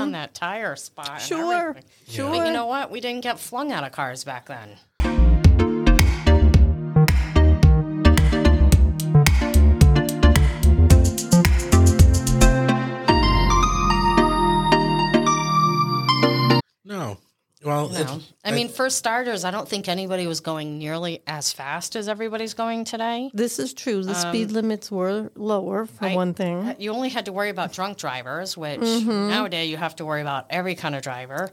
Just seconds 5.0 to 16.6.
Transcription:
5.00 6.25 D#3 medium
5.00 6.25 A#3 medium
5.00 6.25 F4 medium
5.04 5.45 A#3 medium
5.04 5.45 D#4 medium
5.04 5.45 F4 medium
5.04 5.45 C5 medium
5.18 5.35 A#1 medium
5.44 5.62 F2 loud
5.44 kick loud
5.59 5.79 A#3 medium
5.59 5.79 D#4 medium
5.59 5.79 F4 medium
5.59 5.80 A4 medium
5.86 5.95 F1 medium
5.86 6.25 A#3 medium
5.86 6.25 D#4 medium
5.86 6.27 F4 medium
5.86 6.27 C5 loud
5.99 6.08 F2 loud
5.99 finger snap loud
5.99 kick loud
6.26 6.36 D#2 loud
6.26 10.86 D#3 medium
6.26 8.43 G3 medium
6.26 7.14 A#3 medium
6.26 7.14 D#4 medium
6.26 8.43 D#4 medium
6.26 7.14 G4 medium
6.26 7.14 D5 loud
6.41 6.49 D2 medium
6.54 6.71 D#2 loud
6.54 kick loud
6.96 7.04 D#3 medium
7.08 finger snap loud
7.08 kick loud
7.35 7.53 D#2 medium
7.35 7.87 A#3 medium
7.35 7.87 D#4 medium
7.35 7.87 G4 medium
7.35 7.87 D#5 medium
7.63 7.80 D#3 loud
7.63 kick loud
8.05 8.13 D#2 medium
8.05 8.25 A#3 medium
8.05 8.25 D#4 medium
8.05 8.25 G4 medium
8.05 8.25 D5 loud
8.17 8.27 D#3 loud
8.17 finger snap loud
8.17 kick loud
8.32 8.43 A#3 medium
8.32 8.45 D#4 medium
8.32 8.45 G4 medium
8.32 8.44 D5 loud
8.45 8.54 D2 loud
8.45 9.21 A#3 medium
8.45 10.88 A#3 medium
8.45 9.21 D4 medium
8.45 9.21 F4 medium
8.45 13.05 F4 medium
8.45 9.22 D5 loud
8.60 8.68 C#2 medium
8.72 8.89 D2 loud
8.72 kick loud
8.72 closed hi-hat medium
8.72 swell medium
9.00 closed hi-hat soft
9.14 9.22 D3 loud
9.26 finger snap loud
9.26 kick loud
9.26 closed hi-hat medium
9.41 9.81 A#3 medium
9.41 9.81 D4 medium
9.41 9.81 F4 medium
9.41 9.81 D5 loud
9.54 9.71 D2 medium
9.54 closed hi-hat medium
9.81 9.98 D3 loud
9.81 kick loud
9.81 closed hi-hat medium
9.95 10.16 A#3 medium
9.95 10.16 D4 medium
9.95 10.16 F4 medium
9.95 10.16 D5 medium
10.09 closed hi-hat medium
10.23 10.31 D2 medium
10.23 10.74 A#3 medium
10.23 10.74 D4 medium
10.23 10.74 F4 medium
10.23 10.74 D5 loud
10.36 10.45 D3 loud
10.36 finger snap loud
10.36 kick loud
10.36 closed hi-hat medium
10.63 10.72 D2 loud
10.63 closed hi-hat soft
10.78 10.86 E2 medium
10.90 11.08 F2 loud
10.90 13.06 C3 medium
10.90 13.06 A3 medium
10.90 11.52 A3 medium
10.90 11.52 C4 medium
10.90 11.52 F4 medium
10.90 11.52 C5 loud
10.90 kick loud
10.90 closed hi-hat medium
10.90 shaker medium
11.05 shaker medium
11.18 closed hi-hat soft
11.18 shaker soft
11.32 11.40 F3 loud
11.32 shaker medium
11.45 finger snap loud
11.45 kick loud
11.45 closed hi-hat medium
11.45 shaker medium
11.59 shaker medium
11.72 11.89 F2 medium
11.72 12.24 A3 medium
11.72 12.24 C4 medium
11.72 12.24 F4 medium
11.72 12.24 G4 medium
11.72 closed hi-hat medium
11.72 shaker medium
11.87 shaker medium
11.99 12.16 F2 loud
11.99 kick loud
11.99 closed hi-hat medium
11.99 shaker medium
12.14 shaker soft
12.27 12.33 F1 soft
12.27 closed hi-hat medium
12.27 shaker medium
12.41 12.49 F1 loud
12.41 12.61 A3 loud
12.41 12.61 C4 medium
12.41 12.61 F4 medium
12.41 12.61 C5 loud
12.41 shaker medium
12.68 13.08 A3 medium
12.68 13.08 C4 medium
12.68 13.07 F4 medium
12.68 13.09 C5 loud
13.08 15.24 D#3 medium
13.08 15.24 G3 medium
13.08 13.90 A#3 medium
13.08 13.90 D#4 medium
13.08 15.24 F4 medium
13.08 13.90 F4 medium
13.08 13.90 G4 medium
13.08 13.91 D#5 medium
13.08 13.22 A#5 loud
13.08 impact medium
13.23 13.51 C6 loud
13.50 13.56 D6 loud
13.63 13.91 D#6 loud
13.90 14.68 A#5 medium
14.17 14.59 A#3 medium
14.17 14.59 D#4 medium
14.17 14.59 F4 medium
14.17 14.59 G4 medium
14.17 14.59 D#5 medium
14.72 15.03 A#3 medium
14.72 15.03 D#4 medium
14.72 15.03 F4 medium
14.72 15.03 G4 medium
14.72 15.03 D#5 loud
14.72 14.98 A#5 loud
14.99 15.27 A#5 medium
15.14 15.27 A#3 medium
15.14 15.27 D#4 medium
15.14 15.27 F4 medium
15.14 15.27 G4 medium
15.14 15.27 D#5 medium
15.26 16.61 C3 medium
15.26 16.61 A#3 medium
15.26 16.61 D4 medium
15.26 16.11 D6 loud
16.09 16.51 C6 medium
16.23 16.43 C4 medium
16.23 16.43 D4 medium
16.23 16.43 F4 medium
16.23 16.43 A#4 medium
16.23 16.43 D5 medium
16.50 16.61 C4 medium
16.50 16.61 D4 medium
16.50 16.61 F4 medium
16.50 16.61 A#4 medium
16.50 16.61 D5 medium
16.50 16.61 A#5 medium

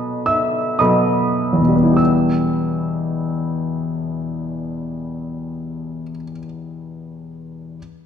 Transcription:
0.00 0.77 B2 soft
0.00 0.77 F#3 soft
0.00 0.77 B3 soft
0.00 0.77 A4 soft
0.00 0.23 D#5 medium
0.00 0.23 B5 soft
0.00 0.26 D#6 medium
0.26 0.76 E5 soft
0.26 0.80 E6 medium
0.79 1.60 B2 soft
0.79 1.95 F#3 soft
0.79 1.74 B3 soft
0.79 1.95 A4 soft
0.79 1.94 D#5 soft
0.79 1.94 B5 soft
0.79 1.98 D#6 medium
1.53 6.01 E2 soft
1.61 6.09 B2 soft
1.68 6.16 G3 soft
1.76 6.23 B3 soft
1.84 6.31 E4 soft
1.91 6.39 G4 soft
1.97 6.44 E6 soft

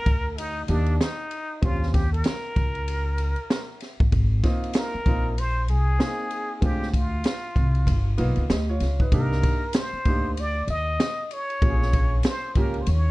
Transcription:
0.00 0.39 A#4 loud
0.06 0.65 D2 medium
0.06 kick medium
0.06 ride medium
0.37 0.70 D#4 loud
0.37 ride medium
0.68 0.97 D#2 medium
0.68 0.92 A#3 medium
0.68 1.02 D4 medium
0.68 0.92 D4 medium
0.68 0.92 D#4 medium
0.68 0.93 G4 medium
0.68 ride medium
0.86 ride soft
1.01 1.63 D#4 medium
1.01 snare medium
1.01 hi-hat pedal soft
1.01 ride medium
1.31 ride medium
1.62 2.21 D#2 loud
1.62 2.01 C4 medium
1.62 2.01 C#4 medium
1.62 2.01 F4 medium
1.62 1.92 F4 medium
1.62 2.01 G4 medium
1.62 kick loud
1.62 ride medium
1.83 snare soft
1.94 2.11 G4 medium
1.94 kick medium
1.94 snare soft
1.94 ride medium
2.13 3.77 A#4 medium
2.13 ride soft
2.24 snare loud
2.24 hi-hat pedal medium
2.24 ride medium
2.56 3.33 C#2 medium
2.56 kick medium
2.56 ride medium
2.75 ride soft
2.88 ride medium
3.18 ride medium
3.36 ride soft
3.50 snare loud
3.50 hi-hat pedal soft
3.50 ride medium
3.80 snare soft
3.80 ride medium
4.00 4.11 A1 medium
4.00 kick loud
4.12 4.41 G#1 loud
4.12 kick loud
4.12 ride medium
4.43 4.90 A#3 medium
4.43 4.90 C4 medium
4.43 4.90 D#4 medium
4.43 4.90 F4 medium
4.43 kick medium
4.43 snare soft
4.43 ride medium
4.64 ride soft
4.73 snare loud
4.73 hi-hat pedal medium
4.73 ride medium
4.78 5.41 A#4 loud
4.94 muted upright bass stroke soft
5.06 5.70 A#1 medium
5.06 5.30 A#3 medium
5.06 5.30 C4 medium
5.06 5.30 D#4 medium
5.06 5.30 F4 medium
5.06 kick medium
5.06 ride medium
5.38 5.69 C5 loud
5.38 ride medium
5.68 5.98 C2 medium
5.68 6.64 G#4 loud
5.68 ride medium
5.99 6.62 A#3 medium
5.99 6.60 C4 medium
5.99 6.62 D#4 medium
5.99 6.62 G#4 medium
5.99 snare loud
5.99 hi-hat pedal soft
5.99 ride medium
6.31 ride medium
6.61 7.21 D2 loud
6.61 6.85 G#3 medium
6.61 6.86 C4 medium
6.61 6.86 D4 medium
6.61 6.86 F4 medium
6.61 6.96 G4 medium
6.61 kick loud
6.61 ride medium
6.82 snare soft
6.94 8.19 F4 medium
6.94 kick medium
6.94 ride medium
7.24 snare loud
7.24 hi-hat pedal medium
7.24 ride medium
7.56 7.89 C2 loud
7.56 kick medium
7.56 ride soft
7.75 ride soft
7.87 8.16 G1 loud
7.87 kick medium
7.87 ride medium
8.18 8.36 B1 medium
8.18 8.42 A#3 medium
8.18 8.42 B3 medium
8.18 8.42 D#4 medium
8.18 8.42 F4 medium
8.18 ride medium
8.36 8.48 C#2 medium
8.36 ride soft
8.50 8.78 D2 medium
8.50 8.68 G4 medium
8.50 8.68 D#5 medium
8.50 snare loud
8.50 hi-hat pedal soft
8.50 ride medium
8.69 8.99 F4 medium
8.69 8.99 C#5 medium
8.80 9.09 C#2 medium
8.80 snare soft
8.80 ride medium
9.00 9.12 D#4 medium
9.00 9.30 B4 medium
9.00 kick medium
9.12 9.40 C2 medium
9.12 9.58 A#3 medium
9.12 9.58 D4 medium
9.12 9.59 D#4 medium
9.12 9.59 G4 medium
9.12 9.78 A#4 medium
9.12 kick loud
9.12 ride medium
9.32 snare soft
9.43 kick medium
9.43 ride medium
9.73 10.42 C5 medium
9.73 snare loud
9.73 hi-hat pedal medium
9.73 ride medium
9.93 muted upright bass stroke soft
10.05 10.64 D2 medium
10.05 10.30 A#3 medium
10.05 10.30 D4 medium
10.05 10.30 D#4 medium
10.05 10.31 G4 medium
10.05 kick medium
10.05 ride medium
10.37 10.70 D5 loud
10.37 ride medium
10.68 10.96 D#2 medium
10.68 11.34 D#5 loud
10.68 ride medium
11.00 snare loud
11.00 hi-hat pedal soft
11.00 ride medium
11.31 12.25 C#5 loud
11.31 ride medium
11.50 ride soft
11.62 12.20 A#1 loud
11.62 12.51 A#3 medium
11.62 12.51 C#4 medium
11.62 12.51 F4 medium
11.62 11.70 G4 medium
11.62 kick loud
11.62 ride medium
11.70 12.55 G#4 medium
11.82 snare soft
11.93 kick medium
11.93 ride medium
12.23 snare loud
12.23 hi-hat pedal medium
12.23 ride medium
12.27 12.59 C5 loud
12.55 12.84 C#2 medium
12.55 12.79 A#3 medium
12.55 12.79 C#4 medium
12.55 12.80 F4 medium
12.55 12.80 G4 medium
12.55 12.83 A#4 medium
12.55 kick medium
12.55 ride medium
12.74 ride soft
12.81 12.90 C5 medium
12.86 13.11 D#2 medium
12.86 13.11 C#5 medium
12.86 ride medium

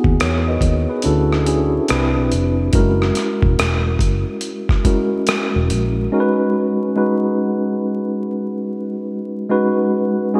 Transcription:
0.00 0.70 B3 medium
0.00 0.70 D#4 medium
0.00 0.70 E4 medium
0.00 0.71 F#4 medium
0.00 0.21 G#4 medium
0.04 0.18 D#2 medium
0.04 kick medium
0.20 0.57 E2 medium
0.20 0.46 A#4 medium
0.20 0.46 C#5 medium
0.20 cross-stick loud
0.20 closed hi-hat medium
0.48 0.88 B4 medium
0.48 0.88 D#5 medium
0.61 0.85 D#2 medium
0.61 kick medium
0.61 closed hi-hat medium
0.90 1.30 G#4 medium
0.90 1.29 B4 medium
1.02 1.78 D2 medium
1.02 1.40 C#4 medium
1.02 1.40 D4 medium
1.02 1.41 E4 medium
1.02 1.41 F#4 medium
1.02 1.41 A4 loud
1.02 closed hi-hat medium
1.33 cross-stick soft
1.46 1.88 C#4 medium
1.46 1.88 D4 medium
1.46 1.88 E4 medium
1.46 1.89 F#4 medium
1.46 1.89 G#4 medium
1.46 closed hi-hat medium
1.88 2.17 C2 loud
1.88 2.61 C4 medium
1.88 2.61 D4 medium
1.88 2.61 E4 medium
1.88 2.62 G4 medium
1.88 2.62 B4 medium
1.88 cross-stick loud
1.88 closed hi-hat medium
2.17 2.30 B1 medium
2.32 2.68 F1 medium
2.32 closed hi-hat medium
2.73 3.10 F#1 loud
2.73 4.08 G#3 medium
2.73 4.08 C#4 medium
2.73 4.08 E4 medium
2.73 4.08 F#4 medium
2.73 4.09 A#4 loud
2.73 kick medium
2.73 closed hi-hat medium
3.02 cross-stick soft
3.15 cross-stick soft
3.15 closed hi-hat medium
3.42 3.56 E1 medium
3.42 kick medium
3.59 3.95 E1 medium
3.59 cross-stick loud
3.59 closed hi-hat medium
3.99 4.23 F#1 medium
3.99 kick medium
3.99 closed hi-hat medium
4.41 closed hi-hat medium
4.69 kick medium
4.69 cross-stick soft
4.85 5.89 G#3 medium
4.85 5.89 C#4 medium
4.85 5.89 E4 medium
4.85 5.89 F#4 medium
4.85 5.89 A#4 medium
4.85 kick medium
4.85 closed hi-hat medium
5.27 cross-stick loud
5.27 closed hi-hat medium
5.56 5.68 E1 medium
5.70 6.06 A#1 medium
5.70 closed hi-hat medium
6.12 6.83 G#3 medium
6.12 6.83 C#4 medium
6.12 6.83 D#4 medium
6.12 6.84 F#4 medium
6.12 6.21 A#4 medium
6.20 6.87 B4 loud
6.96 8.30 G#3 medium
6.96 8.31 C#4 medium
6.96 8.31 D#4 medium
6.96 8.31 F#4 medium
6.96 8.31 B4 medium
9.49 10.21 G#3 medium
9.49 10.21 C#4 medium
9.49 10.21 D#4 medium
9.49 10.22 F#4 medium
9.49 10.22 B4 loud
10.34 10.40 G#3 medium
10.34 10.40 C#4 medium
10.34 10.40 D#4 medium
10.34 10.40 F#4 medium
10.34 10.40 G#4 medium

